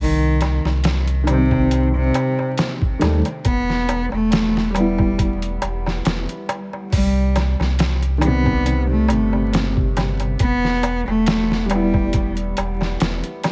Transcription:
0.00 0.60 C2 loud
0.00 0.58 D#3 medium
0.41 snare soft
0.41 closed hi-hat medium
0.41 darbuka tek medium
0.65 2.11 C2 medium
0.65 snare soft
0.65 darbuka tek soft
0.84 snare loud
0.84 closed hi-hat medium
0.84 darbuka tek soft
1.08 closed hi-hat soft
1.24 2.75 D#3 medium
1.24 closed hi-hat medium
1.24 darbuka tek medium
1.28 1.88 C3 medium
1.28 2.77 G3 medium
1.33 2.79 C4 medium
1.51 kick medium
1.51 darbuka tek soft
1.71 closed hi-hat medium
1.71 darbuka tek soft
1.95 2.52 C3 medium
2.14 closed hi-hat medium
2.14 darbuka tek medium
2.39 darbuka tek soft
2.58 snare loud
2.58 closed hi-hat medium
2.58 darbuka tek soft
2.82 kick medium
2.99 3.22 D#2 loud
2.99 3.18 D#3 medium
2.99 3.19 G3 medium
2.99 snare soft
2.99 closed hi-hat medium
2.99 darbuka tek medium
3.04 3.20 A3 medium
3.25 closed hi-hat soft
3.25 darbuka tek medium
3.45 4.08 E1 medium
3.45 4.05 B3 medium
3.45 kick loud
3.45 closed hi-hat medium
3.45 darbuka tek soft
3.70 snare soft
3.89 closed hi-hat medium
3.89 darbuka tek medium
4.12 5.59 E1 medium
4.12 4.70 A3 medium
4.12 darbuka tek soft
4.31 snare loud
4.31 closed hi-hat medium
4.31 darbuka tek soft
4.57 snare soft
4.71 6.88 G3 medium
4.75 5.35 G3 medium
4.75 6.90 B3 medium
4.75 closed hi-hat medium
4.75 darbuka tek medium
4.80 6.93 E4 medium
4.98 kick medium
4.98 darbuka tek soft
5.19 kick loud
5.19 closed hi-hat medium
5.19 darbuka tek soft
5.42 closed hi-hat soft
5.62 6.01 E1 medium
5.62 closed hi-hat medium
5.62 darbuka tek medium
5.86 snare soft
5.86 darbuka tek medium
6.05 6.26 E1 medium
6.05 snare loud
6.05 closed hi-hat medium
6.05 darbuka tek soft
6.29 closed hi-hat soft
6.49 closed hi-hat medium
6.49 darbuka tek medium
6.73 darbuka tek medium
6.92 7.55 C2 loud
6.92 7.53 G3 loud
6.92 kick loud
6.92 open hi-hat medium
6.92 darbuka tek soft
7.36 snare soft
7.36 closed hi-hat medium
7.36 darbuka tek medium
7.60 9.11 C2 medium
7.60 snare soft
7.60 darbuka tek medium
7.79 snare loud
7.79 closed hi-hat medium
7.79 darbuka tek soft
8.02 closed hi-hat soft
8.18 10.36 D#3 medium
8.18 darbuka tek medium
8.22 10.38 G3 medium
8.22 8.83 B3 medium
8.22 closed hi-hat medium
8.27 10.40 C3 medium
8.46 kick medium
8.46 darbuka tek soft
8.66 closed hi-hat medium
8.66 darbuka tek soft
8.90 9.48 A3 medium
9.08 10.36 G1 medium
9.08 closed hi-hat medium
9.08 darbuka tek medium
9.33 darbuka tek medium
9.53 snare loud
9.53 closed hi-hat medium
9.53 darbuka tek soft
9.77 kick medium
9.97 snare soft
9.97 closed hi-hat medium
9.97 darbuka tek medium
10.20 closed hi-hat soft
10.20 darbuka tek soft
10.39 11.03 E1 loud
10.39 11.01 B3 loud
10.39 kick loud
10.39 closed hi-hat medium
10.39 darbuka tek soft
10.65 snare soft
10.83 closed hi-hat medium
10.83 darbuka tek medium
11.07 12.54 E1 medium
11.07 11.65 A3 loud
11.07 darbuka tek soft
11.26 snare loud
11.26 closed hi-hat medium
11.26 darbuka tek soft
11.51 snare soft
11.66 13.52 G3 medium
11.66 closed hi-hat medium
11.70 12.31 G3 medium
11.70 13.52 B3 medium
11.70 darbuka tek medium
11.75 13.52 E4 medium
11.94 kick medium
11.94 darbuka tek soft
12.13 kick loud
12.13 closed hi-hat medium
12.13 darbuka tek soft
12.37 closed hi-hat soft
12.57 12.97 E1 medium
12.57 closed hi-hat medium
12.57 darbuka tek medium
12.81 snare soft
12.81 darbuka tek soft
13.00 13.22 E1 medium
13.00 snare loud
13.00 closed hi-hat medium
13.00 darbuka tek soft
13.24 closed hi-hat soft
13.43 snare soft
13.43 closed hi-hat medium
13.43 darbuka tek medium

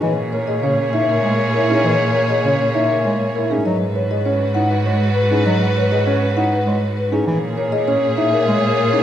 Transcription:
0.02 3.55 A#2 medium
0.02 0.14 E3 medium
0.02 3.46 G#4 medium
0.02 3.46 C#5 medium
0.02 0.22 D#5 medium
0.32 0.53 A#4 medium
0.32 0.53 C#5 medium
0.47 0.68 G#4 medium
0.47 0.68 D#5 medium
0.63 0.74 C#3 medium
0.63 0.83 C#4 medium
0.63 0.83 C#5 medium
0.93 1.13 D#4 medium
0.93 1.13 E5 medium
1.09 1.28 A#4 medium
1.24 1.35 G#3 medium
1.24 1.44 C#5 medium
1.24 1.44 G#5 medium
1.54 1.74 E4 medium
1.54 1.74 A#4 medium
1.69 1.80 C#4 medium
1.69 1.89 D#4 medium
1.69 1.89 G#4 medium
1.84 1.95 E3 medium
1.84 2.04 D#5 medium
2.15 2.34 A#4 medium
2.15 2.34 C#5 medium
2.29 2.49 G#4 medium
2.29 2.49 D#5 medium
2.45 2.56 C#3 medium
2.45 2.64 C#4 medium
2.45 2.64 C#5 medium
2.74 2.94 D#4 medium
2.74 2.94 E5 medium
2.90 3.09 A#4 medium
3.05 3.16 G#3 medium
3.05 3.25 C#5 medium
3.05 3.24 G#5 medium
3.35 3.55 E4 medium
3.35 3.55 A#4 medium
3.51 3.62 C#4 medium
3.51 3.70 D#4 medium
3.51 3.70 G#4 medium
3.65 7.17 G#2 medium
3.65 3.77 F#3 medium
3.65 7.08 F#4 medium
3.65 7.08 B4 medium
3.65 3.85 D#5 medium
3.95 4.15 B4 medium
3.95 4.15 C#5 medium
4.11 4.30 G#4 medium
4.11 4.30 D#5 medium
4.25 4.45 C#4 medium
4.25 4.45 C#5 medium
4.55 4.75 D#4 medium
4.55 4.75 F#5 medium
4.71 4.90 B4 medium
4.85 4.97 G#3 medium
4.85 5.05 C#5 medium
5.16 5.36 B4 medium
5.30 5.42 C#4 medium
5.30 5.51 D#4 medium
5.30 5.50 G#4 medium
5.46 5.57 F#3 medium
5.46 5.65 D#5 medium
5.77 5.96 B4 medium
5.77 5.96 C#5 medium
5.92 6.11 G#4 medium
5.92 6.11 D#5 medium
6.07 6.26 C#4 medium
6.07 6.26 C#5 medium
6.37 6.56 D#4 medium
6.37 6.56 F#5 medium
6.53 6.72 B4 medium
6.66 6.78 G#3 medium
6.66 6.86 C#5 medium
6.97 7.16 B4 medium
7.12 7.23 C#4 medium
7.12 7.32 D#4 medium
7.12 7.32 G#4 medium
7.27 9.02 A#2 medium
7.27 7.38 E3 medium
7.27 9.02 G#4 medium
7.27 9.02 C#5 medium
7.58 7.77 A#4 medium
7.58 7.77 C#5 medium
7.72 7.92 G#4 medium
7.72 7.92 D#5 medium
7.88 8.07 C#4 medium
7.88 8.07 C#5 medium
8.17 8.37 D#4 medium
8.17 8.37 E5 medium
8.33 8.52 A#4 medium
8.47 8.59 G#3 medium
8.78 8.97 A#4 medium
8.93 9.02 C#4 medium
8.93 9.02 D#4 medium
8.93 9.02 G#4 medium

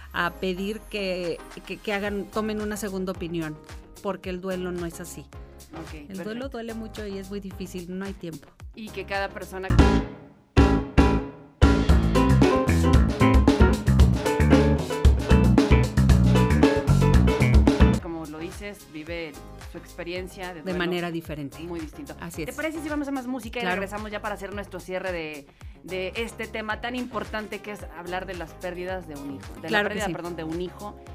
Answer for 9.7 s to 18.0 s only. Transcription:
9.78 9.97 A1 loud
9.78 9.97 C#4 medium
9.78 9.97 G4 medium
9.78 9.97 B4 medium
9.78 kick loud
9.78 snare loud
9.78 crash medium
10.57 10.76 A1 loud
10.57 10.75 C#4 loud
10.57 10.75 G4 loud
10.57 10.75 B4 medium
10.57 kick loud
10.57 snare loud
10.98 11.15 A1 loud
10.98 11.15 C#4 loud
10.98 11.15 G4 loud
10.98 11.16 B4 medium
10.98 kick loud
10.98 snare loud
11.62 11.81 A1 loud
11.62 11.81 C#4 medium
11.62 11.80 G4 medium
11.62 11.80 B4 medium
11.62 kick loud
11.62 snare loud
11.62 crash medium
11.89 12.22 A1 loud
11.89 kick loud
11.89 closed hi-hat medium
11.89 muted conga soft
11.89 low conga medium
12.03 closed hi-hat soft
12.03 muted conga soft
12.15 12.30 C4 medium
12.15 12.30 G4 medium
12.15 12.31 B4 loud
12.15 closed hi-hat medium
12.29 12.39 C2 medium
12.29 closed hi-hat soft
12.42 12.62 C4 medium
12.42 12.63 G4 medium
12.42 12.63 C5 medium
12.42 snare medium
12.42 muted conga soft
12.55 muted slap bass stroke soft
12.55 muted conga soft
12.67 12.90 E2 medium
12.67 muted hollow-body jazz guitar stroke soft
12.67 open hi-hat medium
12.67 low conga medium
12.80 12.93 B4 medium
12.80 closed hi-hat medium
12.85 12.94 C4 soft
12.85 12.94 G4 medium
12.93 13.06 A1 medium
12.93 kick loud
12.93 closed hi-hat medium
12.93 muted conga soft
13.09 muted hollow-body jazz guitar stroke soft
13.09 snare soft
13.09 muted conga soft
13.20 13.32 A2 medium
13.20 13.36 C4 medium
13.20 13.34 G4 medium
13.20 13.34 B4 medium
13.20 closed hi-hat medium
13.20 high conga medium
13.34 muted hollow-body jazz guitar stroke soft
13.34 kick medium
13.34 closed hi-hat soft
13.34 high conga medium
13.47 muted hollow-body jazz guitar stroke soft
13.47 muted slap bass stroke soft
13.47 snare loud
13.47 muted conga soft
13.60 13.71 A1 medium
13.60 13.71 C4 medium
13.60 13.72 G4 medium
13.60 13.72 B4 medium
13.60 kick medium
13.60 muted conga soft
13.60 high conga medium
13.73 muted hollow-body jazz guitar stroke soft
13.73 closed hi-hat medium
13.86 13.99 C2 medium
13.86 muted hollow-body jazz guitar stroke soft
13.86 closed hi-hat medium
13.99 14.11 B1 medium
13.99 kick loud
13.99 closed hi-hat loud
13.99 muted conga soft
13.99 low conga medium
14.13 snare soft
14.13 closed hi-hat soft
14.13 muted conga soft
14.25 14.41 D4 medium
14.25 14.41 A4 medium
14.25 14.41 B4 medium
14.25 closed hi-hat medium
14.39 14.50 D2 medium
14.39 closed hi-hat soft
14.50 14.73 D2 medium
14.50 14.71 D4 medium
14.50 14.72 A4 medium
14.50 14.72 C#5 medium
14.50 snare medium
14.50 muted conga soft
14.67 muted conga soft
14.76 muted hollow-body jazz guitar stroke soft
14.76 open hi-hat medium
14.76 low conga medium
14.90 15.02 D4 soft
14.90 15.02 A4 medium
14.90 15.02 B4 medium
14.90 closed hi-hat medium
15.04 kick loud
15.04 closed hi-hat medium
15.04 muted conga soft
15.17 muted hollow-body jazz guitar stroke soft
15.17 snare soft
15.17 closed hi-hat soft
15.29 15.52 B1 medium
15.29 15.45 D4 medium
15.29 15.43 A4 medium
15.29 15.43 B4 medium
15.29 kick medium
15.29 closed hi-hat medium
15.29 high conga medium
15.44 muted hollow-body jazz guitar stroke soft
15.44 closed hi-hat medium
15.44 high conga medium
15.57 muted hollow-body jazz guitar stroke soft
15.57 snare loud
15.70 15.81 B2 medium
15.70 15.82 D4 medium
15.70 15.82 A4 medium
15.70 15.83 B4 medium
15.70 kick medium
15.70 high conga medium
15.83 muted hollow-body jazz guitar stroke soft
15.83 closed hi-hat medium
15.97 16.07 C2 medium
15.97 muted hollow-body jazz guitar stroke soft
15.97 closed hi-hat medium
16.09 16.43 B1 loud
16.09 kick loud
16.09 closed hi-hat medium
16.09 low conga medium
16.24 snare soft
16.24 closed hi-hat soft
16.35 16.51 D4 medium
16.35 16.51 A4 medium
16.35 16.51 B4 loud
16.35 closed hi-hat medium
16.50 16.60 D2 medium
16.50 closed hi-hat medium
16.62 16.77 D4 medium
16.62 16.78 A4 medium
16.62 16.78 C#5 medium
16.62 snare loud
16.76 muted slap bass stroke soft
16.76 closed hi-hat soft
16.87 17.10 F#1 medium
16.87 muted hollow-body jazz guitar stroke soft
16.87 open hi-hat medium
16.87 low conga medium
17.01 17.12 D4 medium
17.01 17.12 A4 medium
17.01 17.13 B4 medium
17.01 closed hi-hat medium
17.13 17.26 B1 loud
17.13 muted hollow-body jazz guitar stroke soft
17.13 kick medium
17.13 closed hi-hat medium
17.13 muted conga soft
17.27 17.38 D4 medium
17.27 17.39 A4 medium
17.27 17.39 B4 medium
17.27 snare soft
17.27 closed hi-hat soft
17.27 muted conga soft
17.39 17.52 B2 medium
17.39 muted hollow-body jazz guitar stroke soft
17.39 closed hi-hat medium
17.39 high conga medium
17.53 muted hollow-body jazz guitar stroke soft
17.53 kick medium
17.53 closed hi-hat medium
17.53 high conga medium
17.66 muted hollow-body jazz guitar stroke soft
17.66 muted slap bass stroke soft
17.66 snare loud
17.66 muted conga soft
17.80 17.91 B1 medium
17.80 17.92 D4 medium
17.80 17.92 A4 medium
17.80 17.92 B4 medium
17.80 kick medium
17.80 closed hi-hat soft
17.80 muted conga soft
17.80 high conga medium
17.93 muted hollow-body jazz guitar stroke soft
17.93 closed hi-hat medium

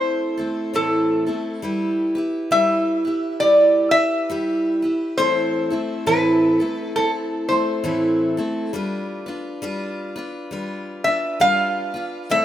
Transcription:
0.00 0.38 A3 soft
0.00 0.38 C4 soft
0.00 0.37 E4 soft
0.00 0.36 A4 soft
0.00 0.78 C5 medium
0.37 0.73 A3 soft
0.37 0.73 C4 soft
0.37 0.74 E4 soft
0.37 0.74 A4 medium
0.73 1.27 A2 medium
0.73 1.27 E3 medium
0.73 1.27 A3 medium
0.73 1.28 C4 medium
0.73 1.26 E4 medium
0.73 1.25 A4 medium
0.73 2.13 A4 medium
1.26 1.62 A3 soft
1.26 1.63 C4 soft
1.26 1.62 E4 soft
1.26 1.63 A4 soft
1.62 2.16 G3 medium
1.62 2.16 E4 medium
1.62 2.15 G4 medium
1.62 2.14 B4 medium
2.15 2.50 E4 soft
2.15 2.51 G4 soft
2.15 2.51 B4 medium
2.51 3.05 G3 medium
2.51 3.05 E4 medium
2.51 3.05 G4 medium
2.51 3.04 B4 medium
2.51 3.43 E5 medium
3.05 3.41 E4 soft
3.05 3.41 G4 soft
3.05 3.41 B4 soft
3.40 3.94 G3 medium
3.40 3.94 E4 soft
3.40 3.94 G4 medium
3.40 3.93 B4 medium
3.40 3.95 D5 medium
3.91 4.30 B4 medium
3.91 5.21 E5 loud
3.95 4.29 E4 soft
3.95 4.30 G4 soft
4.30 4.83 G3 medium
4.30 4.83 E4 medium
4.30 4.83 G4 medium
4.30 4.81 B4 medium
4.82 5.18 E4 soft
4.82 5.19 G4 soft
4.82 5.18 B4 medium
5.18 5.72 A2 medium
5.18 5.72 E3 medium
5.18 5.72 A3 medium
5.18 5.71 C4 medium
5.18 5.70 E4 medium
5.18 5.69 A4 medium
5.18 6.07 C5 medium
5.70 6.06 A3 soft
5.70 6.06 C4 soft
5.70 6.07 E4 medium
5.70 6.07 A4 medium
6.06 6.60 A2 medium
6.06 6.60 E3 medium
6.06 6.60 A3 medium
6.06 6.61 C4 medium
6.06 6.60 E4 medium
6.06 6.59 A4 medium
6.06 6.95 B4 medium
6.60 6.95 A3 soft
6.60 6.95 C4 soft
6.60 6.96 E4 soft
6.60 6.96 A4 medium
6.96 7.49 A3 medium
6.96 7.49 C4 medium
6.96 7.49 E4 medium
6.96 7.10 A4 medium
6.96 7.47 A4 medium
7.48 7.83 A3 soft
7.48 7.84 C4 soft
7.48 7.84 E4 soft
7.48 7.84 A4 medium
7.48 7.82 C5 medium
7.84 8.38 A2 medium
7.84 8.38 E3 medium
7.84 8.38 A3 medium
7.84 8.38 C4 medium
7.84 8.37 E4 medium
7.84 8.36 A4 medium
8.37 8.73 A3 soft
8.37 8.73 C4 medium
8.37 8.74 E4 medium
8.37 8.74 A4 medium
8.73 9.27 G3 medium
8.73 9.27 D4 medium
8.73 9.27 F4 medium
8.73 9.25 B4 medium
9.26 9.62 D4 soft
9.26 9.62 F4 medium
9.26 9.63 B4 medium
9.62 10.16 G3 medium
9.62 10.16 D4 medium
9.62 10.16 F4 medium
9.62 10.14 B4 medium
10.16 10.51 D4 medium
10.16 10.51 F4 medium
10.16 10.52 B4 medium
10.51 11.05 G3 medium
10.51 11.05 D4 medium
10.51 11.05 F4 medium
10.51 11.03 B4 medium
11.04 11.39 D4 soft
11.04 11.40 F4 soft
11.04 11.41 B4 soft
11.04 11.41 E5 medium
11.40 11.94 G3 medium
11.40 11.94 D4 medium
11.40 11.95 F4 medium
11.40 11.93 B4 medium
11.40 12.26 F5 medium
11.94 12.30 D4 soft
11.94 12.31 F4 soft
11.94 12.30 B4 medium
12.30 12.44 A2 medium
12.30 12.44 E3 medium
12.30 12.44 A3 medium
12.30 12.44 C4 medium
12.30 12.44 E4 medium
12.30 12.44 A4 medium
12.30 12.44 E5 loud

